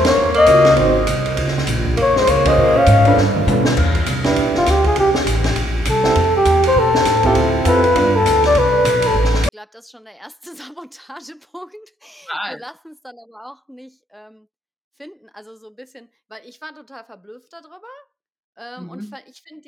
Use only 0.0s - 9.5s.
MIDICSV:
0, 0, Header, 1, 6, 480
1, 0, Start_track
1, 0, Tempo, 299252
1, 268, Time_signature, 4, 2, 24, 8
1, 15222, End_track
2, 0, Start_track
2, 0, Title_t, "Flugelhorn"
2, 0, Program_c, 0, 56
2, 111, Note_on_c, 0, 73, 77
2, 544, Note_off_c, 0, 73, 0
2, 600, Note_on_c, 0, 75, 103
2, 1206, Note_off_c, 0, 75, 0
2, 3239, Note_on_c, 0, 73, 83
2, 3499, Note_on_c, 0, 72, 95
2, 3523, Note_off_c, 0, 73, 0
2, 3699, Note_on_c, 0, 73, 82
2, 3723, Note_off_c, 0, 72, 0
2, 3977, Note_on_c, 0, 75, 78
2, 4001, Note_off_c, 0, 73, 0
2, 4458, Note_on_c, 0, 77, 94
2, 4482, Note_off_c, 0, 75, 0
2, 5106, Note_off_c, 0, 77, 0
2, 7345, Note_on_c, 0, 65, 81
2, 7547, Note_on_c, 0, 67, 71
2, 7571, Note_off_c, 0, 65, 0
2, 7796, Note_off_c, 0, 67, 0
2, 7806, Note_on_c, 0, 68, 83
2, 7968, Note_off_c, 0, 68, 0
2, 8010, Note_on_c, 0, 67, 77
2, 8171, Note_off_c, 0, 67, 0
2, 9458, Note_on_c, 0, 69, 73
2, 10149, Note_off_c, 0, 69, 0
2, 10214, Note_on_c, 0, 67, 83
2, 10641, Note_off_c, 0, 67, 0
2, 10705, Note_on_c, 0, 72, 90
2, 10891, Note_on_c, 0, 69, 85
2, 10915, Note_off_c, 0, 72, 0
2, 11654, Note_on_c, 0, 67, 72
2, 11678, Note_off_c, 0, 69, 0
2, 11821, Note_off_c, 0, 67, 0
2, 12318, Note_on_c, 0, 71, 90
2, 13085, Note_on_c, 0, 69, 87
2, 13109, Note_off_c, 0, 71, 0
2, 13544, Note_off_c, 0, 69, 0
2, 13572, Note_on_c, 0, 74, 94
2, 13769, Note_on_c, 0, 71, 86
2, 13793, Note_off_c, 0, 74, 0
2, 14550, Note_on_c, 0, 69, 75
2, 14574, Note_off_c, 0, 71, 0
2, 14704, Note_off_c, 0, 69, 0
2, 15222, End_track
3, 0, Start_track
3, 0, Title_t, "Upright piano"
3, 0, Program_c, 1, 0
3, 744, Note_on_c, 1, 61, 61
3, 759, Note_on_c, 1, 65, 59
3, 766, Note_on_c, 1, 66, 57
3, 775, Note_on_c, 1, 70, 73
3, 1009, Note_off_c, 1, 61, 0
3, 1017, Note_off_c, 1, 65, 0
3, 1021, Note_off_c, 1, 66, 0
3, 1025, Note_off_c, 1, 70, 0
3, 1219, Note_on_c, 1, 60, 65
3, 1233, Note_on_c, 1, 63, 60
3, 1245, Note_on_c, 1, 66, 60
3, 1257, Note_on_c, 1, 72, 65
3, 1488, Note_off_c, 1, 60, 0
3, 1495, Note_off_c, 1, 63, 0
3, 1501, Note_off_c, 1, 66, 0
3, 1507, Note_off_c, 1, 72, 0
3, 3927, Note_on_c, 1, 61, 67
3, 3940, Note_on_c, 1, 65, 61
3, 3948, Note_on_c, 1, 68, 65
3, 3966, Note_on_c, 1, 72, 77
3, 4561, Note_off_c, 1, 61, 0
3, 4568, Note_off_c, 1, 65, 0
3, 4572, Note_off_c, 1, 68, 0
3, 4581, Note_off_c, 1, 72, 0
3, 4892, Note_on_c, 1, 62, 79
3, 4909, Note_on_c, 1, 65, 66
3, 4918, Note_on_c, 1, 69, 68
3, 4930, Note_on_c, 1, 71, 85
3, 5063, Note_off_c, 1, 62, 0
3, 5071, Note_off_c, 1, 65, 0
3, 5076, Note_off_c, 1, 69, 0
3, 5082, Note_off_c, 1, 71, 0
3, 5557, Note_on_c, 1, 62, 51
3, 5567, Note_on_c, 1, 65, 47
3, 5587, Note_on_c, 1, 69, 48
3, 5599, Note_on_c, 1, 71, 60
3, 6041, Note_off_c, 1, 62, 0
3, 6046, Note_off_c, 1, 65, 0
3, 6056, Note_off_c, 1, 69, 0
3, 6062, Note_off_c, 1, 71, 0
3, 6805, Note_on_c, 1, 62, 69
3, 6811, Note_on_c, 1, 64, 63
3, 6819, Note_on_c, 1, 67, 58
3, 6832, Note_on_c, 1, 71, 75
3, 7442, Note_off_c, 1, 62, 0
3, 7445, Note_off_c, 1, 64, 0
3, 7449, Note_off_c, 1, 67, 0
3, 7455, Note_off_c, 1, 71, 0
3, 9679, Note_on_c, 1, 60, 63
3, 9692, Note_on_c, 1, 64, 60
3, 9700, Note_on_c, 1, 67, 57
3, 9702, Note_on_c, 1, 69, 71
3, 9856, Note_off_c, 1, 60, 0
3, 9863, Note_off_c, 1, 64, 0
3, 9867, Note_off_c, 1, 67, 0
3, 9868, Note_off_c, 1, 69, 0
3, 11617, Note_on_c, 1, 60, 73
3, 11624, Note_on_c, 1, 64, 71
3, 11632, Note_on_c, 1, 65, 69
3, 11648, Note_on_c, 1, 69, 83
3, 12239, Note_off_c, 1, 60, 0
3, 12247, Note_off_c, 1, 64, 0
3, 12250, Note_off_c, 1, 65, 0
3, 12259, Note_off_c, 1, 69, 0
3, 12263, Note_on_c, 1, 60, 61
3, 12280, Note_on_c, 1, 64, 61
3, 12282, Note_on_c, 1, 65, 58
3, 12295, Note_on_c, 1, 69, 77
3, 12531, Note_off_c, 1, 60, 0
3, 12540, Note_off_c, 1, 64, 0
3, 12541, Note_off_c, 1, 65, 0
3, 12547, Note_off_c, 1, 69, 0
3, 12747, Note_on_c, 1, 59, 62
3, 12761, Note_on_c, 1, 62, 59
3, 12775, Note_on_c, 1, 65, 56
3, 12786, Note_on_c, 1, 71, 69
3, 13012, Note_off_c, 1, 59, 0
3, 13020, Note_off_c, 1, 62, 0
3, 13026, Note_off_c, 1, 65, 0
3, 13032, Note_off_c, 1, 71, 0
3, 15222, End_track
4, 0, Start_track
4, 0, Title_t, "Tenor saxophone"
4, 0, Program_c, 2, 66
4, 113, Note_on_c, 2, 58, 68
4, 545, Note_off_c, 2, 58, 0
4, 562, Note_on_c, 2, 58, 91
4, 1185, Note_off_c, 2, 58, 0
4, 3159, Note_on_c, 2, 58, 68
4, 3472, Note_on_c, 2, 56, 80
4, 3497, Note_off_c, 2, 58, 0
4, 3664, Note_on_c, 2, 58, 70
4, 3688, Note_off_c, 2, 56, 0
4, 3936, Note_off_c, 2, 58, 0
4, 3936, Note_on_c, 2, 58, 74
4, 4431, Note_on_c, 2, 61, 81
4, 4455, Note_off_c, 2, 58, 0
4, 5092, Note_off_c, 2, 61, 0
4, 15222, End_track
5, 0, Start_track
5, 0, Title_t, "Upright bass"
5, 0, Program_c, 3, 32
5, 0, Note_on_c, 3, 40, 83
5, 253, Note_off_c, 3, 40, 0
5, 267, Note_on_c, 3, 39, 80
5, 734, Note_off_c, 3, 39, 0
5, 749, Note_on_c, 3, 37, 99
5, 1216, Note_off_c, 3, 37, 0
5, 1232, Note_on_c, 3, 32, 86
5, 1699, Note_off_c, 3, 32, 0
5, 1715, Note_on_c, 3, 36, 90
5, 2181, Note_off_c, 3, 36, 0
5, 2195, Note_on_c, 3, 37, 87
5, 2662, Note_off_c, 3, 37, 0
5, 2678, Note_on_c, 3, 34, 102
5, 3144, Note_off_c, 3, 34, 0
5, 3164, Note_on_c, 3, 41, 74
5, 3628, Note_off_c, 3, 41, 0
5, 3645, Note_on_c, 3, 37, 88
5, 4109, Note_off_c, 3, 37, 0
5, 4131, Note_on_c, 3, 46, 86
5, 4592, Note_off_c, 3, 46, 0
5, 4601, Note_on_c, 3, 44, 104
5, 5068, Note_off_c, 3, 44, 0
5, 5086, Note_on_c, 3, 43, 85
5, 5551, Note_off_c, 3, 43, 0
5, 5564, Note_on_c, 3, 47, 87
5, 6030, Note_off_c, 3, 47, 0
5, 6049, Note_on_c, 3, 40, 77
5, 6513, Note_off_c, 3, 40, 0
5, 6522, Note_on_c, 3, 36, 92
5, 6989, Note_off_c, 3, 36, 0
5, 7003, Note_on_c, 3, 35, 73
5, 7169, Note_on_c, 3, 31, 51
5, 7193, Note_off_c, 3, 35, 0
5, 7311, Note_off_c, 3, 31, 0
5, 7321, Note_on_c, 3, 28, 64
5, 7472, Note_off_c, 3, 28, 0
5, 7483, Note_on_c, 3, 38, 80
5, 7950, Note_off_c, 3, 38, 0
5, 7956, Note_on_c, 3, 36, 75
5, 8426, Note_off_c, 3, 36, 0
5, 8438, Note_on_c, 3, 33, 92
5, 8907, Note_off_c, 3, 33, 0
5, 8916, Note_on_c, 3, 34, 76
5, 9385, Note_off_c, 3, 34, 0
5, 9401, Note_on_c, 3, 36, 84
5, 9863, Note_off_c, 3, 36, 0
5, 9873, Note_on_c, 3, 41, 80
5, 10343, Note_off_c, 3, 41, 0
5, 10354, Note_on_c, 3, 40, 94
5, 10822, Note_off_c, 3, 40, 0
5, 10840, Note_on_c, 3, 47, 78
5, 11305, Note_off_c, 3, 47, 0
5, 11317, Note_on_c, 3, 45, 82
5, 11783, Note_off_c, 3, 45, 0
5, 11793, Note_on_c, 3, 38, 81
5, 12260, Note_off_c, 3, 38, 0
5, 12273, Note_on_c, 3, 41, 97
5, 12739, Note_off_c, 3, 41, 0
5, 12759, Note_on_c, 3, 43, 79
5, 13221, Note_off_c, 3, 43, 0
5, 13235, Note_on_c, 3, 38, 84
5, 13699, Note_off_c, 3, 38, 0
5, 13717, Note_on_c, 3, 36, 84
5, 14179, Note_off_c, 3, 36, 0
5, 14190, Note_on_c, 3, 35, 96
5, 14655, Note_off_c, 3, 35, 0
5, 14666, Note_on_c, 3, 33, 85
5, 15132, Note_off_c, 3, 33, 0
5, 15142, Note_on_c, 3, 31, 84
5, 15222, Note_off_c, 3, 31, 0
5, 15222, End_track
6, 0, Start_track
6, 0, Title_t, "Drums"
6, 73, Note_on_c, 9, 51, 59
6, 78, Note_on_c, 9, 38, 72
6, 234, Note_off_c, 9, 51, 0
6, 238, Note_off_c, 9, 38, 0
6, 550, Note_on_c, 9, 51, 44
6, 710, Note_off_c, 9, 51, 0
6, 744, Note_on_c, 9, 44, 53
6, 744, Note_on_c, 9, 51, 67
6, 751, Note_on_c, 9, 36, 19
6, 904, Note_off_c, 9, 44, 0
6, 904, Note_off_c, 9, 51, 0
6, 912, Note_off_c, 9, 36, 0
6, 1038, Note_on_c, 9, 51, 47
6, 1043, Note_on_c, 9, 38, 56
6, 1198, Note_off_c, 9, 51, 0
6, 1203, Note_off_c, 9, 38, 0
6, 1228, Note_on_c, 9, 51, 60
6, 1234, Note_on_c, 9, 36, 18
6, 1388, Note_off_c, 9, 51, 0
6, 1394, Note_off_c, 9, 36, 0
6, 1713, Note_on_c, 9, 44, 57
6, 1713, Note_on_c, 9, 51, 67
6, 1718, Note_on_c, 9, 36, 21
6, 1873, Note_off_c, 9, 44, 0
6, 1873, Note_off_c, 9, 51, 0
6, 1878, Note_off_c, 9, 36, 0
6, 2014, Note_on_c, 9, 51, 47
6, 2174, Note_off_c, 9, 51, 0
6, 2197, Note_on_c, 9, 51, 60
6, 2200, Note_on_c, 9, 36, 22
6, 2358, Note_off_c, 9, 51, 0
6, 2360, Note_off_c, 9, 36, 0
6, 2368, Note_on_c, 9, 38, 29
6, 2528, Note_off_c, 9, 38, 0
6, 2530, Note_on_c, 9, 38, 42
6, 2675, Note_on_c, 9, 44, 61
6, 2675, Note_on_c, 9, 51, 61
6, 2682, Note_on_c, 9, 36, 23
6, 2691, Note_off_c, 9, 38, 0
6, 2836, Note_off_c, 9, 44, 0
6, 2836, Note_off_c, 9, 51, 0
6, 2842, Note_off_c, 9, 36, 0
6, 2973, Note_on_c, 9, 36, 57
6, 3134, Note_off_c, 9, 36, 0
6, 3162, Note_on_c, 9, 36, 19
6, 3162, Note_on_c, 9, 51, 56
6, 3323, Note_off_c, 9, 36, 0
6, 3323, Note_off_c, 9, 51, 0
6, 3466, Note_on_c, 9, 38, 44
6, 3626, Note_off_c, 9, 38, 0
6, 3643, Note_on_c, 9, 44, 58
6, 3643, Note_on_c, 9, 51, 67
6, 3646, Note_on_c, 9, 36, 23
6, 3803, Note_off_c, 9, 44, 0
6, 3803, Note_off_c, 9, 51, 0
6, 3806, Note_off_c, 9, 36, 0
6, 3936, Note_on_c, 9, 51, 71
6, 3938, Note_on_c, 9, 36, 81
6, 4097, Note_off_c, 9, 51, 0
6, 4098, Note_off_c, 9, 36, 0
6, 4593, Note_on_c, 9, 44, 54
6, 4593, Note_on_c, 9, 51, 64
6, 4605, Note_on_c, 9, 36, 26
6, 4754, Note_off_c, 9, 44, 0
6, 4754, Note_off_c, 9, 51, 0
6, 4766, Note_off_c, 9, 36, 0
6, 4893, Note_on_c, 9, 51, 46
6, 5054, Note_off_c, 9, 51, 0
6, 5089, Note_on_c, 9, 38, 44
6, 5250, Note_off_c, 9, 38, 0
6, 5390, Note_on_c, 9, 47, 58
6, 5551, Note_off_c, 9, 47, 0
6, 5571, Note_on_c, 9, 44, 47
6, 5575, Note_on_c, 9, 48, 66
6, 5731, Note_off_c, 9, 44, 0
6, 5736, Note_off_c, 9, 48, 0
6, 5851, Note_on_c, 9, 38, 67
6, 6012, Note_off_c, 9, 38, 0
6, 6044, Note_on_c, 9, 49, 70
6, 6047, Note_on_c, 9, 36, 61
6, 6204, Note_off_c, 9, 49, 0
6, 6208, Note_off_c, 9, 36, 0
6, 6331, Note_on_c, 9, 51, 41
6, 6336, Note_on_c, 9, 36, 52
6, 6492, Note_off_c, 9, 51, 0
6, 6497, Note_off_c, 9, 36, 0
6, 6517, Note_on_c, 9, 44, 45
6, 6517, Note_on_c, 9, 51, 67
6, 6522, Note_on_c, 9, 36, 18
6, 6677, Note_off_c, 9, 44, 0
6, 6677, Note_off_c, 9, 51, 0
6, 6682, Note_off_c, 9, 36, 0
6, 6806, Note_on_c, 9, 51, 41
6, 6810, Note_on_c, 9, 38, 47
6, 6966, Note_off_c, 9, 51, 0
6, 6971, Note_off_c, 9, 38, 0
6, 6996, Note_on_c, 9, 51, 56
6, 7002, Note_on_c, 9, 36, 17
6, 7157, Note_off_c, 9, 51, 0
6, 7163, Note_off_c, 9, 36, 0
6, 7291, Note_on_c, 9, 38, 33
6, 7452, Note_off_c, 9, 38, 0
6, 7479, Note_on_c, 9, 44, 56
6, 7479, Note_on_c, 9, 51, 61
6, 7482, Note_on_c, 9, 36, 19
6, 7484, Note_on_c, 9, 38, 33
6, 7640, Note_off_c, 9, 44, 0
6, 7640, Note_off_c, 9, 51, 0
6, 7643, Note_off_c, 9, 36, 0
6, 7644, Note_off_c, 9, 38, 0
6, 7767, Note_on_c, 9, 51, 40
6, 7771, Note_on_c, 9, 36, 50
6, 7928, Note_off_c, 9, 51, 0
6, 7932, Note_off_c, 9, 36, 0
6, 7951, Note_on_c, 9, 51, 53
6, 7960, Note_on_c, 9, 36, 23
6, 8112, Note_off_c, 9, 51, 0
6, 8120, Note_off_c, 9, 36, 0
6, 8254, Note_on_c, 9, 38, 56
6, 8414, Note_off_c, 9, 38, 0
6, 8443, Note_on_c, 9, 36, 23
6, 8448, Note_on_c, 9, 44, 58
6, 8448, Note_on_c, 9, 51, 67
6, 8603, Note_off_c, 9, 36, 0
6, 8608, Note_off_c, 9, 44, 0
6, 8608, Note_off_c, 9, 51, 0
6, 8726, Note_on_c, 9, 51, 44
6, 8731, Note_on_c, 9, 38, 49
6, 8887, Note_off_c, 9, 51, 0
6, 8892, Note_off_c, 9, 38, 0
6, 8915, Note_on_c, 9, 51, 57
6, 8920, Note_on_c, 9, 36, 23
6, 9076, Note_off_c, 9, 51, 0
6, 9080, Note_off_c, 9, 36, 0
6, 9388, Note_on_c, 9, 44, 60
6, 9388, Note_on_c, 9, 51, 66
6, 9396, Note_on_c, 9, 36, 22
6, 9549, Note_off_c, 9, 44, 0
6, 9549, Note_off_c, 9, 51, 0
6, 9557, Note_off_c, 9, 36, 0
6, 9683, Note_on_c, 9, 38, 45
6, 9843, Note_off_c, 9, 38, 0
6, 9873, Note_on_c, 9, 51, 59
6, 9876, Note_on_c, 9, 36, 20
6, 10033, Note_off_c, 9, 51, 0
6, 10036, Note_off_c, 9, 36, 0
6, 10350, Note_on_c, 9, 44, 52
6, 10350, Note_on_c, 9, 51, 64
6, 10355, Note_on_c, 9, 36, 23
6, 10511, Note_off_c, 9, 44, 0
6, 10511, Note_off_c, 9, 51, 0
6, 10515, Note_off_c, 9, 36, 0
6, 10642, Note_on_c, 9, 51, 65
6, 10802, Note_off_c, 9, 51, 0
6, 10840, Note_on_c, 9, 36, 21
6, 11000, Note_off_c, 9, 36, 0
6, 11141, Note_on_c, 9, 38, 56
6, 11301, Note_off_c, 9, 38, 0
6, 11311, Note_on_c, 9, 44, 54
6, 11311, Note_on_c, 9, 51, 60
6, 11316, Note_on_c, 9, 38, 34
6, 11317, Note_on_c, 9, 36, 17
6, 11472, Note_off_c, 9, 44, 0
6, 11472, Note_off_c, 9, 51, 0
6, 11476, Note_off_c, 9, 38, 0
6, 11478, Note_off_c, 9, 36, 0
6, 11597, Note_on_c, 9, 51, 43
6, 11606, Note_on_c, 9, 36, 55
6, 11758, Note_off_c, 9, 51, 0
6, 11766, Note_off_c, 9, 36, 0
6, 11789, Note_on_c, 9, 51, 59
6, 11796, Note_on_c, 9, 36, 18
6, 11949, Note_off_c, 9, 51, 0
6, 11957, Note_off_c, 9, 36, 0
6, 12271, Note_on_c, 9, 44, 62
6, 12271, Note_on_c, 9, 51, 65
6, 12278, Note_on_c, 9, 36, 21
6, 12432, Note_off_c, 9, 44, 0
6, 12432, Note_off_c, 9, 51, 0
6, 12439, Note_off_c, 9, 36, 0
6, 12571, Note_on_c, 9, 51, 44
6, 12732, Note_off_c, 9, 51, 0
6, 12761, Note_on_c, 9, 36, 25
6, 12761, Note_on_c, 9, 51, 67
6, 12921, Note_off_c, 9, 36, 0
6, 12922, Note_off_c, 9, 51, 0
6, 13240, Note_on_c, 9, 36, 24
6, 13246, Note_on_c, 9, 44, 59
6, 13246, Note_on_c, 9, 51, 66
6, 13400, Note_off_c, 9, 36, 0
6, 13406, Note_off_c, 9, 44, 0
6, 13406, Note_off_c, 9, 51, 0
6, 13533, Note_on_c, 9, 51, 44
6, 13538, Note_on_c, 9, 38, 32
6, 13694, Note_off_c, 9, 51, 0
6, 13699, Note_off_c, 9, 38, 0
6, 13712, Note_on_c, 9, 51, 54
6, 13717, Note_on_c, 9, 36, 22
6, 13872, Note_off_c, 9, 51, 0
6, 13877, Note_off_c, 9, 36, 0
6, 14193, Note_on_c, 9, 36, 19
6, 14196, Note_on_c, 9, 44, 61
6, 14196, Note_on_c, 9, 51, 65
6, 14353, Note_off_c, 9, 36, 0
6, 14356, Note_off_c, 9, 44, 0
6, 14356, Note_off_c, 9, 51, 0
6, 14471, Note_on_c, 9, 51, 68
6, 14632, Note_off_c, 9, 51, 0
6, 14666, Note_on_c, 9, 36, 26
6, 14826, Note_off_c, 9, 36, 0
6, 14826, Note_on_c, 9, 38, 32
6, 14983, Note_off_c, 9, 38, 0
6, 14983, Note_on_c, 9, 38, 42
6, 15132, Note_on_c, 9, 44, 58
6, 15132, Note_on_c, 9, 51, 67
6, 15140, Note_on_c, 9, 36, 21
6, 15143, Note_off_c, 9, 38, 0
6, 15222, Note_off_c, 9, 36, 0
6, 15222, Note_off_c, 9, 44, 0
6, 15222, Note_off_c, 9, 51, 0
6, 15222, End_track
0, 0, End_of_file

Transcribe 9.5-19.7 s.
glaube, das ist schon der erste Sabotagepunkt. Nein. Wir lassen es dann aber auch nicht ähm, finden. Also so ein bisschen, weil ich war total verblüfft darüber. Ähm, mhm. Und ich finde